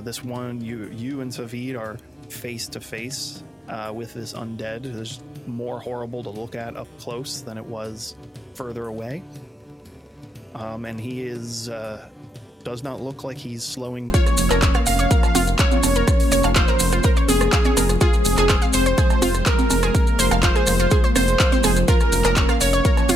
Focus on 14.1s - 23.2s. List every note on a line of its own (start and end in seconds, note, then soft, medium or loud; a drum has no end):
14.10 17.97 F3 medium
14.10 14.20 F4 medium
14.10 14.77 C#5 loud
14.10 14.20 F5 medium
14.10 closed hi-hat medium
14.14 17.97 A#3 medium
14.14 17.97 C#4 medium
14.14 14.77 C#5 loud
14.14 kick loud
14.14 maracas medium
14.26 cross-stick soft
14.26 closed hi-hat soft
14.26 maracas soft
14.37 14.49 F1 loud
14.37 open hi-hat loud
14.37 maracas loud
14.50 14.71 F1 loud
14.50 14.56 A#4 loud
14.50 14.56 A#5 medium
14.50 clap soft
14.50 closed hi-hat medium
14.50 cowbell loud
14.50 maracas soft
14.62 14.68 C#5 medium
14.62 14.68 C#6 medium
14.62 kick loud
14.62 clap loud
14.62 closed hi-hat medium
14.62 maracas medium
14.74 14.78 F5 medium
14.74 14.78 F6 medium
14.74 cross-stick medium
14.74 closed hi-hat soft
14.74 maracas soft
14.86 15.07 F1 loud
14.86 15.50 F5 loud
14.86 open hi-hat loud
14.86 maracas loud
14.99 15.07 C#5 medium
14.99 15.07 C#6 medium
14.99 closed hi-hat medium
14.99 maracas soft
15.11 15.17 A#4 medium
15.11 15.17 A#5 medium
15.11 kick loud
15.11 closed hi-hat medium
15.11 maracas medium
15.23 cross-stick soft
15.23 closed hi-hat soft
15.23 cowbell loud
15.23 maracas soft
15.35 15.56 F1 loud
15.35 15.41 F4 loud
15.35 15.41 F5 medium
15.35 open hi-hat loud
15.35 high conga medium
15.35 maracas loud
15.47 closed hi-hat medium
15.47 maracas soft
15.59 16.46 C#5 loud
15.59 16.47 C#5 medium
15.59 kick loud
15.59 cross-stick soft
15.59 clap loud
15.59 closed hi-hat medium
15.59 maracas medium
15.71 closed hi-hat soft
15.71 high conga medium
15.71 maracas soft
15.83 16.04 F1 medium
15.83 open hi-hat loud
15.83 cowbell medium
15.83 high conga medium
15.83 maracas loud
15.95 16.01 A#4 medium
15.95 16.01 A#5 medium
15.95 closed hi-hat medium
15.95 maracas soft
16.08 kick loud
16.08 cross-stick medium
16.08 closed hi-hat medium
16.08 maracas medium
16.20 open hi-hat medium
16.20 maracas soft
16.32 16.42 F1 loud
16.32 16.38 C#5 loud
16.32 16.38 C#6 medium
16.32 open hi-hat loud
16.32 maracas loud
16.43 16.65 F1 loud
16.43 16.48 F5 medium
16.43 16.48 F6 medium
16.43 closed hi-hat medium
16.43 cowbell loud
16.43 maracas soft
16.56 16.59 F4 medium
16.56 17.19 C5 medium
16.56 17.19 C5 loud
16.56 16.59 F5 medium
16.56 kick loud
16.56 cross-stick soft
16.56 clap loud
16.56 closed hi-hat medium
16.56 maracas medium
16.68 16.74 A#4 medium
16.68 16.74 A#5 medium
16.68 closed hi-hat soft
16.68 maracas soft
16.79 17.01 F1 medium
16.79 open hi-hat loud
16.79 maracas loud
16.92 16.98 F4 medium
16.92 16.98 F5 medium
16.92 cross-stick soft
16.92 closed hi-hat medium
16.92 maracas soft
17.03 17.10 A#4 loud
17.03 17.10 A#5 medium
17.03 kick loud
17.03 closed hi-hat soft
17.03 maracas medium
17.16 17.22 C#5 medium
17.16 17.22 C#6 medium
17.16 closed hi-hat soft
17.16 maracas soft
17.28 17.49 F1 loud
17.28 17.92 G#4 loud
17.28 open hi-hat loud
17.28 high conga medium
17.28 maracas medium
17.41 cross-stick medium
17.41 closed hi-hat medium
17.41 maracas soft
17.52 17.56 F5 medium
17.52 17.56 F6 medium
17.52 kick loud
17.52 clap loud
17.52 closed hi-hat medium
17.52 maracas medium
17.65 17.71 C#5 medium
17.65 17.71 C#6 medium
17.65 closed hi-hat soft
17.65 high conga medium
17.65 maracas soft
17.77 17.97 F1 medium
17.77 17.86 A#4 medium
17.77 17.86 A#5 medium
17.77 open hi-hat loud
17.77 cowbell medium
17.77 high conga medium
17.77 maracas medium
17.89 cross-stick soft
17.89 closed hi-hat medium
17.89 maracas soft
18.01 23.15 F3 medium
18.01 21.84 G#3 medium
18.01 19.93 C4 medium
18.01 18.07 F4 medium
18.01 18.64 G#4 loud
18.01 18.07 F5 medium
18.01 kick loud
18.01 cross-stick soft
18.01 closed hi-hat medium
18.01 maracas medium
18.13 closed hi-hat soft
18.13 maracas soft
18.25 18.36 F1 loud
18.25 open hi-hat loud
18.25 maracas medium
18.37 18.58 F1 loud
18.37 18.43 G#4 loud
18.37 18.43 G#5 medium
18.37 clap soft
18.37 closed hi-hat medium
18.37 cowbell medium
18.37 maracas soft
18.49 18.55 C5 medium
18.49 18.55 C6 medium
18.49 kick loud
18.49 cross-stick medium
18.49 clap loud
18.49 closed hi-hat medium
18.49 maracas soft
18.62 18.65 F5 medium
18.62 18.65 F6 medium
18.62 closed hi-hat soft
18.62 maracas soft
18.73 18.94 F1 medium
18.73 19.48 C5 loud
18.73 19.46 C5 medium
18.73 open hi-hat loud
18.73 maracas medium
18.86 18.94 C5 medium
18.86 18.94 C6 medium
18.86 closed hi-hat medium
18.86 maracas soft
18.98 19.04 G#4 medium
18.98 19.04 G#5 medium
18.98 kick loud
18.98 cross-stick soft
18.98 closed hi-hat medium
18.98 maracas medium
19.10 closed hi-hat soft
19.10 cowbell medium
19.10 maracas soft
19.22 19.43 F1 loud
19.22 19.28 F4 loud
19.22 19.28 F5 medium
19.22 open hi-hat loud
19.22 high conga medium
19.22 maracas medium
19.34 cross-stick soft
19.34 closed hi-hat medium
19.34 maracas soft
19.46 20.34 A#4 loud
19.46 kick loud
19.46 clap loud
19.46 closed hi-hat soft
19.46 maracas medium
19.59 closed hi-hat soft
19.59 high conga medium
19.59 maracas soft
19.70 19.91 F1 medium
19.70 open hi-hat loud
19.70 cowbell medium
19.70 high conga medium
19.70 maracas medium
19.83 19.88 G#4 medium
19.83 19.88 G#5 medium
19.83 cross-stick medium
19.83 closed hi-hat medium
19.83 maracas soft
19.95 21.86 A#3 medium
19.95 kick loud
19.95 closed hi-hat medium
19.95 maracas medium
20.07 closed hi-hat soft
20.07 maracas soft
20.19 20.29 F1 loud
20.19 20.25 C5 loud
20.19 20.25 C6 medium
20.19 open hi-hat loud
20.19 maracas medium
20.31 20.52 F1 loud
20.31 20.35 F5 medium
20.31 20.35 F6 medium
20.31 cross-stick soft
20.31 closed hi-hat medium
20.31 cowbell medium
20.31 maracas soft
20.43 20.47 F4 medium
20.43 21.06 C5 loud
20.43 21.06 C5 medium
20.43 20.47 F5 medium
20.43 kick loud
20.43 clap loud
20.43 closed hi-hat medium
20.43 maracas medium
20.55 20.61 G#4 medium
20.55 20.61 G#5 medium
20.55 closed hi-hat soft
20.55 maracas soft
20.67 20.88 F1 medium
20.67 cross-stick soft
20.67 open hi-hat loud
20.67 maracas medium
20.79 20.85 F4 medium
20.79 20.85 F5 medium
20.79 closed hi-hat medium
20.79 maracas soft
20.91 20.97 G#4 loud
20.91 20.97 G#5 medium
20.91 kick loud
20.91 closed hi-hat medium
20.91 maracas soft
21.04 21.09 C5 medium
21.04 21.09 C6 medium
21.04 closed hi-hat soft
21.04 maracas soft
21.16 21.36 F1 loud
21.16 21.79 C5 loud
21.16 cross-stick medium
21.16 open hi-hat loud
21.16 high conga medium
21.16 maracas medium
21.28 closed hi-hat medium
21.28 maracas soft
21.39 21.43 F5 medium
21.39 21.43 F6 medium
21.39 kick loud
21.39 clap loud
21.39 closed hi-hat medium
21.39 maracas soft
21.52 21.58 C5 medium
21.52 21.58 C6 medium
21.52 closed hi-hat soft
21.52 high conga loud
21.52 maracas soft
21.63 21.85 F1 medium
21.63 21.73 G#4 medium
21.63 21.73 G#5 medium
21.63 cross-stick soft
21.63 open hi-hat loud
21.63 cowbell medium
21.63 high conga medium
21.63 maracas medium
21.76 closed hi-hat medium
21.76 maracas soft
21.88 23.15 A#3 medium
21.88 23.15 C#4 medium
21.88 21.94 F4 medium
21.88 22.51 A#4 loud
21.88 21.94 F5 medium
21.88 kick loud
21.88 closed hi-hat medium
21.88 maracas medium
22.00 cross-stick soft
22.00 closed hi-hat soft
22.00 maracas soft
22.12 22.23 F1 loud
22.12 open hi-hat loud
22.12 maracas medium
22.24 22.45 F1 loud
22.24 22.30 A#4 loud
22.24 22.30 A#5 medium
22.24 clap soft
22.24 closed hi-hat medium
22.24 cowbell medium
22.24 maracas soft
22.36 22.42 C#5 medium
22.36 22.42 C#6 medium
22.36 kick loud
22.36 clap loud
22.36 closed hi-hat medium
22.36 maracas medium
22.49 22.52 F5 medium
22.49 22.52 F6 medium
22.49 cross-stick medium
22.49 closed hi-hat soft
22.49 maracas soft
22.61 22.81 F1 loud
22.61 23.15 C#5 loud
22.61 open hi-hat loud
22.61 maracas medium
22.73 22.82 C#5 medium
22.73 22.82 C#6 medium
22.73 closed hi-hat medium
22.73 maracas soft
22.85 22.91 A#4 medium
22.85 22.91 A#5 medium
22.85 kick loud
22.85 closed hi-hat medium
22.85 maracas soft
22.97 cross-stick soft
22.97 closed hi-hat soft
22.97 cowbell medium
22.97 maracas soft
23.09 23.15 F1 medium
23.09 23.15 F4 loud
23.09 23.15 F5 medium
23.09 open hi-hat loud
23.09 high conga loud
23.09 maracas medium